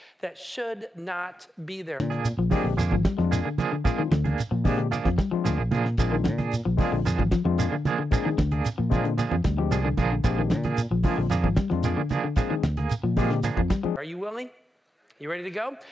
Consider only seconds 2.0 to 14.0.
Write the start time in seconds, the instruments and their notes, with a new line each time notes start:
Already playing: fingered electric bass A#2
2.00 clean electric guitar D3
2.10 clean electric guitar A#3 D4 G#4, snare, closed hi-hat
2.25 closed hi-hat, shekere
2.38 fingered electric bass A#1, clean electric guitar F3
2.50 clean electric guitar F3 A#3 D4 G#4, tine electric piano G#3 C4 D4 G4, kick, open hi-hat, high conga, low conga, shekere
2.64 fingered electric bass A#1, clean electric guitar D3
2.77 fingered electric bass F2, clean electric guitar F3 A#3 D4 G#4, closed hi-hat, shekere
2.91 fingered electric bass G#1, clean electric guitar F3, kick, high conga
3.05 clean electric guitar G3, kick, snare, closed hi-hat, high conga, shekere
3.17 fingered electric bass F2, clean electric guitar F3, tine electric piano G#3 C4 D4 F4, snare
3.31 clean electric guitar A#3 D4 G#4, closed hi-hat, shekere
3.45 clean electric guitar D3
3.58 clean electric guitar F3 A#3 D4 G#4, closed hi-hat, high conga, low conga, shekere
3.72 clean electric guitar D3
3.84 clean electric guitar F3 A#3 D4 G#4, tine electric piano G#3 C4 D4 F4, kick, closed hi-hat, shekere
3.98 clean electric guitar D#3
4.11 fingered electric bass D2, clean electric guitar D3, snare, closed hi-hat, high conga, shekere
4.24 clean electric guitar A#3 D4 G#4, closed hi-hat, high conga, low conga
4.38 closed hi-hat, shekere
4.51 fingered electric bass A#2, clean electric guitar F3
4.64 clean electric guitar F3 A#3 D4 G#4, tine electric piano G#3 C4 D4 G4, kick, open hi-hat, high conga, low conga, shekere
4.78 clean electric guitar D3, closed hi-hat
4.91 clean electric guitar F3 A#3 D4 G#4, closed hi-hat, shekere
5.05 fingered electric bass F2, clean electric guitar F3, kick, snare, high conga
5.18 clean electric guitar G3, kick, snare, closed hi-hat, high conga, shekere
5.31 clean electric guitar F3, tine electric piano G#3 C4 D4 F4, muted fingered electric bass stroke
5.44 fingered electric bass D2, clean electric guitar F3 A#3 D4 G#4, closed hi-hat, shekere
5.58 fingered electric bass A#1, muted clean electric guitar stroke
5.71 fingered electric bass A#2, clean electric guitar F3 A#3 D4 G#4, closed hi-hat, low conga, shekere
5.85 muted clean electric guitar stroke, snare
5.97 fingered electric bass A#1, clean electric guitar F3 A#3 D4 G#4, tine electric piano G#3 C4 D4 F4, kick, closed hi-hat, shekere
6.12 clean electric guitar D#3
6.24 fingered electric bass A#2, clean electric guitar D3, snare, closed hi-hat, high conga, shekere
6.38 clean electric guitar D4 G#4, muted clean electric guitar stroke, snare, closed hi-hat, high conga, low conga
6.52 closed hi-hat, shekere
6.65 fingered electric bass A#1, clean electric guitar F3
6.78 clean electric guitar F3 A#3 D4 G#4, tine electric piano G#3 C4 D4 F4, kick, open hi-hat, high conga, low conga, shekere
6.92 fingered electric bass A#1, clean electric guitar D3
7.05 fingered electric bass F2, clean electric guitar F3 A#3 D4 G#4, closed hi-hat, shekere
7.19 fingered electric bass G#1, clean electric guitar F3, kick, high conga
7.31 clean electric guitar F3, kick, snare, closed hi-hat, high conga, shekere
7.45 fingered electric bass F2, clean electric guitar F3, tine electric piano G#3 C4 D4 F4, high conga
7.58 clean electric guitar F3 A#3 D4 G#4, closed hi-hat, shekere
7.72 clean electric guitar D3
7.85 clean electric guitar F3 A#3 D4 G#4, closed hi-hat, low conga, shekere
7.99 clean electric guitar D3
8.11 clean electric guitar F3 A#3 D4 G#4, tine electric piano G#3 C4 D4 G#4, kick, closed hi-hat, shekere
8.25 clean electric guitar D#3
8.38 fingered electric bass D2, clean electric guitar D3, kick, snare, closed hi-hat, high conga, shekere
8.51 clean electric guitar A#3 D4 G#4, closed hi-hat, low conga
8.65 snare, closed hi-hat, shekere
8.78 fingered electric bass A#2, clean electric guitar F3
8.90 clean electric guitar F3 A#3 D4 G#4, tine electric piano G#3 C4 D4 F4, kick, closed hi-hat, high conga, low conga, shekere
9.04 clean electric guitar D3, closed hi-hat
9.18 clean electric guitar F3 A#3 D4 G#4, closed hi-hat, shekere
9.31 fingered electric bass F2, clean electric guitar F3, high conga
9.44 fingered electric bass D2, clean electric guitar G3, kick, snare, closed hi-hat, high conga, shekere
9.57 clean electric guitar F3, tine electric piano G#3 C4 D4 G4
9.71 fingered electric bass C2, clean electric guitar F3 A#3 D4 G#4, closed hi-hat, shekere
9.85 clean electric guitar D3
9.97 fingered electric bass A#1, clean electric guitar F3 A#3 D4 G#4, kick, closed hi-hat, low conga, shekere
10.12 clean electric guitar D3
10.24 fingered electric bass A#1, clean electric guitar F3 A#3 D4 G#4, tine electric piano G#3 C4 D4 G4, kick, closed hi-hat, shekere
10.39 clean electric guitar D#3
10.50 fingered electric bass A#2, clean electric guitar D3, snare, closed hi-hat, high conga, shekere
10.63 clean electric guitar A#3 D4 G#4, snare, closed hi-hat, high conga, low conga
10.77 closed hi-hat, shekere
10.91 fingered electric bass A#1, clean electric guitar F3
11.03 clean electric guitar F3 A#3 D4 G#4, tine electric piano G#3 C4 D4 F4, kick, open hi-hat, high conga, low conga, shekere
11.18 fingered electric bass A#1, clean electric guitar D3
11.30 fingered electric bass F2, clean electric guitar F3 A#3 D4 G#4, closed hi-hat, shekere
11.44 fingered electric bass G#1, clean electric guitar F3, kick, high conga
11.56 clean electric guitar G3, kick, snare, closed hi-hat, high conga, shekere
11.70 fingered electric bass F2, clean electric guitar F3, tine electric piano G#3 C4 D4 F4, snare, high conga
11.83 clean electric guitar F3 A#3 D4 G#4, closed hi-hat, shekere
11.97 clean electric guitar D3
12.09 clean electric guitar F3 A#3 D4 G#4, closed hi-hat, low conga, shekere
12.24 clean electric guitar D3
12.36 clean electric guitar F3 A#3 D4 G#4, tine electric piano G#3 C4 D4 G#4, kick, closed hi-hat, shekere
12.50 clean electric guitar D#3
12.63 fingered electric bass D2, snare, closed hi-hat, high conga, shekere
12.77 clean electric guitar A#3 G#4, snare, closed hi-hat, low conga
12.90 closed hi-hat, shekere
13.03 fingered electric bass A#2, clean electric guitar F3
13.17 clean electric guitar F3 A#3 D4 G#4, tine electric piano G#3 C4 D4 G4, kick, open hi-hat, high conga, low conga, shekere
13.30 clean electric guitar D3, snare, closed hi-hat
13.43 clean electric guitar F3 A#3 D4 G#4, closed hi-hat, shekere
13.57 fingered electric bass F2, clean electric guitar F3, kick, high conga
13.70 clean electric guitar G3, kick, snare, closed hi-hat, high conga, shekere
13.83 clean electric guitar F3, tine electric piano G#3 C4 D4 G#4, muted fingered electric bass stroke, high conga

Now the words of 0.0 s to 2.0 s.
that should not be there.